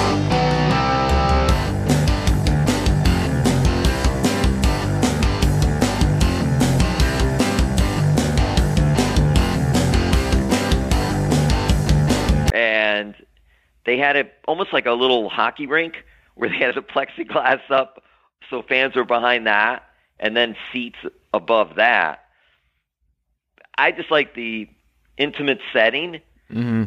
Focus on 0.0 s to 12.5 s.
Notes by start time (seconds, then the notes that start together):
Already playing: D3 G3
0.11 G1 G2 D3
0.30 B1 B2 F#3 B3, high tom
0.51 high tom
0.69 C2 C3 G3 C4, mid tom
1.09 floor tom
1.29 floor tom
1.48 G1 G2 D3 G3, kick, open hi-hat
1.66 G1 G2 D3
1.86 D2 G2 D3, open hi-hat
1.90 snare
2.07 G1 G2 D3 G3, kick
2.27 G1 G2 D3, kick, open hi-hat
2.46 D2 G2 D3, kick
2.64 G1 G2 D3 G3, open hi-hat
2.68 snare
2.86 G1 G2 D3, kick
3.04 F1 F2 C3 F3, kick, open hi-hat
3.24 D2 F2 C3
3.43 F1 F2 C3, snare, open hi-hat
3.65 F1 F2 C3 F3, kick
3.84 C2 C3 G3 C4, kick, open hi-hat
4.04 C2 C3 G3, kick
4.23 G2 C3 G3 C4, snare, open hi-hat
4.44 C2 C3 G3, kick
4.63 G1 G2 D3 G3, kick, open hi-hat
4.82 G1 G2 D3
5.02 D2 G2 D3, snare, open hi-hat
5.22 G1 G2 D3 G3, kick
5.42 G1 G2 D3, kick, open hi-hat
5.62 D2 G2 D3, kick
5.80 G1 G2 D3 G3, snare, open hi-hat
6.01 G1 G2 D3, kick
6.20 F1 F2 C3 F3, kick, open hi-hat
6.40 D2 F2 C3
6.60 F1 F2 C3, snare, open hi-hat
6.79 B1 F2 C3 F3, kick
7.00 C2 C3 G3 C4, kick, open hi-hat
7.20 C2 C3 G3, kick
7.38 G2 C3 G3 C4, snare, open hi-hat
7.58 C2 C3 G3, kick
7.77 G1 G2 D3 G3, kick, open hi-hat
7.97 G1 G2 D3
8.15 D2 G2 D3, snare, open hi-hat
8.37 G1 G2 D3 G3, kick
8.56 G1 G2 D3, kick, open hi-hat
8.76 D2 G2 D3, kick
8.94 G1 G2 D3 G3, open hi-hat
8.98 snare
9.15 D2 G2 D3, kick
9.35 F1 F2 C3 F3, kick, open hi-hat
9.54 D2 F2 C3
9.73 F1 F2 C3, snare, open hi-hat
9.92 F1 F2 C3 F3, kick
10.12 C2 C3 G3 C4, kick, open hi-hat
10.32 C2 C3 G3, kick
10.50 G2 C3 G3 C4, snare, open hi-hat
10.70 C2 C3 G3, kick
10.91 G1 G2 D3 G3, kick, open hi-hat
11.09 G1 G2 D3
11.29 D2 G2 D3, snare, open hi-hat
11.49 G1 G2 D3 G3, kick
11.68 G1 G2 D3, kick, open hi-hat
11.86 D2 G2 D3, kick
12.07 G1 G2 D3 G3, snare, open hi-hat
12.27 D2 G2 D3, kick
12.46 F2 C3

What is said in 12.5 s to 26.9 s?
and they had it almost like a little hockey rink where they had the plexiglass up, so fans were behind that, and then seats above that. I just like the intimate setting mm-hmm.